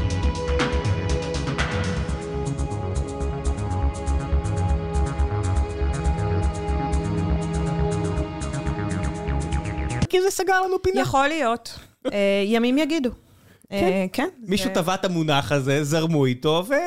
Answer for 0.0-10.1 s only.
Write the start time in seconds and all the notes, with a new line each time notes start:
Already playing: E3 G#3 C#4 B4
0.10 F#2, closed hi-hat
0.22 C#2, snare, closed hi-hat
0.35 closed hi-hat, open hi-hat
0.48 C#2, clap, closed hi-hat
0.60 C#3, snare, clap, closed hi-hat
0.73 C#2, snare, closed hi-hat
0.85 G#2, closed hi-hat, mid tom, open hi-hat
0.97 F#2
1.09 C#2, snare, closed hi-hat
1.22 snare, closed hi-hat
1.34 C#2, snare, closed hi-hat, open hi-hat
1.47 C#3, snare, clap, closed hi-hat
1.59 C#2, snare, clap, closed hi-hat
1.71 G#2, snare, closed hi-hat, mid tom
1.84 F#2, snare, open hi-hat
1.97 C#2, closed hi-hat
2.09 C#2 E3 G#3 C#4 G#4, shaker
2.22 shaker
2.33 C#2
2.46 C#3, shaker
2.58 C#2, shaker
2.71 G#2, shaker
2.83 F#2
2.96 C#2, shaker
3.08 shaker
3.20 C#2, shaker
3.33 C#3
3.45 C#2, shaker
3.57 G#2, shaker
3.70 F#2, shaker
3.82 C#2
3.95 shaker
4.07 C#2, shaker
4.20 C#3, shaker
4.32 C#2
4.44 G#2, shaker
4.57 F#2, shaker
4.69 C#2, shaker
4.94 C#2, shaker
5.06 C#3, shaker
5.19 C#2, shaker
5.31 G#2
5.44 F#2, shaker
5.56 C#2, shaker
5.69 shaker
5.81 C#2
5.93 C#3, shaker
6.05 C#2 D#4, shaker
6.18 G#2, shaker
6.30 F#2
6.43 C#2, shaker
6.54 shaker
6.68 C#2, shaker
6.80 C#3
6.92 C#2, shaker
7.04 G#2, shaker
7.17 F#2, shaker
7.29 C#2
7.42 shaker
7.54 C#2, shaker
7.66 C#3, shaker
7.79 C#2
7.92 G#2, shaker
8.04 F#2, shaker
8.16 C#2, shaker
8.41 C#2, shaker
8.53 C#3, shaker
8.66 C#2, shaker
8.78 G#2
8.90 F#2, shaker
9.03 C#2, shaker
9.15 shaker
9.28 C#2
9.40 D#2, shaker
9.52 C#2, shaker
9.65 G#2, shaker
9.77 C#2
9.90 B2, shaker
10.02 C#2 E3 G#3 C#4 G#4, kick, closed hi-hat, crash, shaker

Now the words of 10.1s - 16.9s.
כי זה סגר לנו פינה. יכול להיות, ימים יגידו. אה, כן. מישהו זה- טבע את המונח הזה, זרמו איתו,